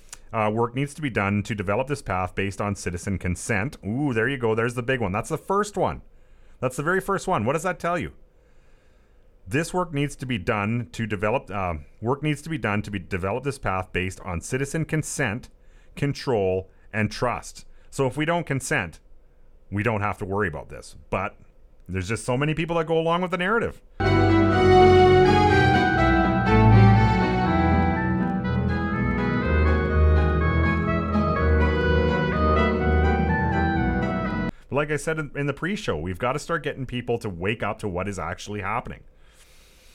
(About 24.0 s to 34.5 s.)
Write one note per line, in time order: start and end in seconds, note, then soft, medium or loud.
24.00 24.47 G1 medium
24.00 24.55 G2 medium
24.00 24.55 B3 medium
24.00 24.20 E4 medium
24.04 24.16 G3 medium
24.04 24.16 E4 medium
24.04 24.12 F#4 loud
24.04 24.16 F#4 loud
24.04 24.55 G4 medium
24.04 24.53 E5 medium
24.04 24.28 F#5 loud
24.04 24.28 F#5 medium
24.04 24.16 F#5 medium
24.04 24.13 F#5 loud
24.04 24.27 F#6 loud
24.17 24.29 B3 medium
24.17 24.29 G4 medium
24.22 24.55 E4 medium
24.28 24.41 G3 medium
24.28 24.52 E4 medium
24.28 24.40 E4 medium
24.28 24.41 E4 medium
24.28 24.39 E5 medium
24.28 24.37 E5 medium
24.28 24.35 E5 medium
24.28 24.37 E5 medium
24.28 24.52 E6 medium
24.38 24.55 G3 medium
24.42 24.53 B3 medium
24.42 24.54 G4 medium
24.52 24.93 F#1 medium
24.52 25.52 F#2 medium
24.52 25.24 F#4 loud
24.52 25.25 F#4 loud
24.52 25.00 D#5 medium
24.52 25.24 F#5 loud
24.52 25.25 F#5 loud
24.52 25.22 F#6 loud
24.70 25.52 A3 medium
24.78 24.86 A3 medium
24.78 24.86 D#4 medium
24.86 25.17 D#4 medium
25.01 25.41 F#1 medium
25.01 25.52 A4 medium
25.01 25.96 F#5 loud
25.18 25.52 D#4 medium
25.25 25.34 A3 medium
25.25 25.34 D#4 medium
25.25 25.49 G#4 loud
25.25 25.50 G#4 medium
25.25 25.36 G#5 loud
25.25 25.49 G#5 loud
25.25 25.50 G#5 loud
25.25 25.35 G#5 loud
25.25 25.48 G#6 loud
25.34 25.52 F#3 medium
25.49 25.90 E1 loud
25.49 26.50 E2 medium
25.49 25.57 G4 loud
25.49 25.61 G4 loud
25.49 25.74 G5 loud
25.49 25.58 G5 loud
25.49 25.76 G5 loud
25.49 25.74 G5 loud
25.49 25.72 G6 loud
25.67 26.49 G3 medium
25.73 25.82 B3 medium
25.73 25.82 E4 medium
25.73 25.84 F#4 loud
25.73 25.82 F#4 loud
25.73 25.82 F#5 loud
25.73 25.97 F#5 loud
25.73 25.99 F#5 medium
25.73 25.96 F#6 loud
25.83 26.14 E4 medium
25.97 26.38 B1 medium
25.97 26.22 E4 medium
25.97 26.22 E4 loud
25.97 26.49 B4 medium
25.97 26.09 E5 medium
25.97 26.06 E5 medium
25.97 26.49 G5 medium
25.97 26.21 E6 loud
26.16 26.49 E4 medium
26.24 26.31 B3 medium
26.24 26.31 E4 medium
26.31 26.49 B2 medium
26.46 26.88 A1 loud
26.46 26.98 A2 medium
26.46 26.70 A3 loud
26.46 26.54 A4 medium
26.46 26.58 A4 loud
26.46 26.55 A4 loud
26.46 26.70 A4 loud
26.46 26.82 F#5 loud
26.46 26.70 A5 loud
26.64 27.12 F#3 medium
26.71 26.96 G3 medium
26.71 26.83 G3 medium
26.71 26.80 C4 medium
26.71 26.80 F#4 medium
26.71 26.95 G4 medium
26.71 26.96 G4 medium
26.71 26.94 G5 loud
26.81 27.48 F#4 medium
26.81 26.99 C5 medium
26.95 27.37 B1 medium
26.95 27.48 B2 medium
26.95 27.04 A3 medium
26.95 27.20 A3 medium
26.95 27.20 A4 medium
26.95 27.21 A4 medium
26.95 27.44 F#5 medium
26.95 27.18 A5 loud
27.13 27.48 F#3 medium
27.20 27.45 F#3 medium
27.20 27.33 F#3 medium
27.20 27.29 B3 medium
27.20 27.29 D#4 medium
27.20 27.45 F#4 medium
27.20 27.26 F#4 medium
27.20 27.32 F#4 medium
27.20 27.45 F#4 medium
27.20 27.44 F#6 medium
27.29 27.48 D#4 medium
27.29 27.78 B4 medium
27.44 27.87 E2 medium
27.44 27.94 E3 medium
27.44 28.25 E3 medium
27.44 27.95 E3 medium
27.44 27.95 E4 medium
27.44 27.94 E4 medium
27.44 27.95 E4 medium
27.44 27.90 G5 medium
27.44 27.91 E6 medium
27.62 28.34 E4 medium
27.71 27.79 G3 medium
27.71 27.79 B3 medium
27.79 28.10 B4 medium
27.95 28.36 B1 medium
27.95 28.47 G4 medium
27.95 28.07 A5 medium
28.11 28.39 B4 medium
28.20 28.28 G3 medium
28.20 28.28 B3 medium
28.20 28.32 G5 medium
28.26 29.35 E3 medium
28.26 28.47 G3 medium
28.31 29.27 G#3 soft
28.36 29.39 E4 soft
28.40 29.42 B4 soft
28.44 28.85 E1 medium
28.44 28.85 E2 medium
28.44 30.36 G#3 medium
28.44 29.39 E4 medium
28.44 30.36 G#4 medium
28.44 28.55 B4 medium
28.44 29.38 E6 medium
28.69 28.78 B3 medium
28.69 28.95 G#4 medium
28.69 28.78 G#4 medium
28.69 28.77 G#5 medium
28.93 29.34 B1 medium
28.93 29.34 B2 medium
28.93 29.19 A4 medium
29.18 29.26 B3 medium
29.18 29.26 G#4 soft
29.18 29.44 B4 medium
29.18 29.25 G#5 medium
29.24 30.32 D#3 medium
29.29 30.25 G#3 soft
29.33 30.37 F#4 soft
29.38 29.82 D#2 medium
29.38 30.39 C5 soft
29.42 30.40 F#4 medium
29.42 29.65 C5 medium
29.42 30.40 F#6 medium
29.65 29.74 C4 medium
29.65 29.75 F#4 medium
29.65 29.89 C#5 medium
29.65 29.74 G#5 medium
29.90 30.31 D#2 medium
29.90 30.38 D#5 medium
30.16 30.23 C4 medium
30.16 30.24 F#4 medium
30.16 30.24 G#5 medium
30.22 31.30 E3 medium
30.27 31.32 G#3 soft
30.31 31.34 E4 medium
30.35 31.36 G#4 medium
30.35 31.39 G#4 medium
30.39 30.80 E1 medium
30.39 30.80 E2 medium
30.39 31.35 G#3 medium
30.39 31.37 E4 medium
30.39 30.62 C#5 loud
30.39 31.35 E6 medium
30.63 30.72 G#3 medium
30.63 30.71 E4 medium
30.63 30.74 C#5 medium
30.63 30.72 G#5 medium
30.87 31.28 E1 medium
30.87 31.29 E2 medium
30.87 30.98 E5 medium
31.12 31.21 G#3 medium
31.12 31.21 E4 medium
31.12 31.35 D#5 medium
31.12 31.21 G#5 medium
31.19 32.14 D#3 medium
31.23 33.24 F#3 medium
31.28 32.23 F#4 medium
31.32 32.28 B4 medium
31.32 31.47 C#5 loud
31.37 31.76 D#2 medium
31.37 31.77 D#2 medium
31.37 32.31 B3 medium
31.37 32.31 F#4 medium
31.37 32.33 B4 medium
31.37 32.33 F#6 medium
31.60 31.69 F#3 medium
31.60 31.69 F#4 medium
31.60 32.34 B4 loud
31.60 31.68 B5 medium
31.84 32.25 D#2 medium
32.08 32.17 F#3 medium
32.08 32.17 F#4 medium
32.08 32.16 B5 medium
32.16 33.22 D#3 medium
32.20 33.24 A3 medium
32.24 33.27 F#4 soft
32.29 33.24 B4 medium
32.29 32.55 D#5 loud
32.33 32.73 D#2 medium
32.33 34.22 B3 medium
32.33 33.25 F#4 medium
32.56 32.65 A3 medium
32.56 32.65 F#4 medium
32.56 32.66 B4 medium
32.56 32.67 E5 loud
32.56 32.65 B5 medium
32.56 32.64 F#6 medium
32.80 33.21 D#2 medium
32.80 33.05 F#5 loud
33.04 33.13 A3 medium
33.04 33.13 F#4 medium
33.04 33.14 B4 medium
33.04 33.28 G5 medium
33.04 33.12 B5 medium
33.04 33.11 F#6 medium
33.12 34.19 E3 medium
33.16 34.21 G3 medium
33.21 34.24 E4 soft
33.25 33.69 E2 medium
33.25 34.26 E4 medium
33.25 34.21 B4 soft
33.25 33.54 A5 medium
33.29 33.69 E1 medium
33.52 33.61 G3 medium
33.52 33.62 E4 soft
33.52 33.62 B4 medium
33.52 33.79 G5 loud
33.52 33.60 B5 medium
33.52 33.60 E6 medium
33.77 34.18 B1 medium
33.77 34.18 B2 medium
33.77 34.01 F#5 medium
34.02 34.10 G3 medium
34.02 34.09 E4 soft
34.02 34.11 B4 medium
34.02 34.27 E5 medium
34.02 34.10 B5 medium
34.02 34.09 E6 medium
34.09 34.49 F#2 medium
34.13 34.49 A3 soft
34.18 34.49 D#4 soft
34.22 34.49 F#1 medium
34.22 34.49 A3 medium
34.22 34.49 D#4 medium
34.22 34.49 B4 soft
34.22 34.49 B4 medium
34.26 34.49 F#2 medium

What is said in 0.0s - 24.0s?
Uh, work needs to be done to develop this path based on citizen consent. Ooh, there you go. There's the big one. That's the first one. That's the very first one. What does that tell you? This work needs to be done to develop. Uh, work needs to be done to be develop this path based on citizen consent, control, and trust. So if we don't consent, we don't have to worry about this. But there's just so many people that go along with the narrative.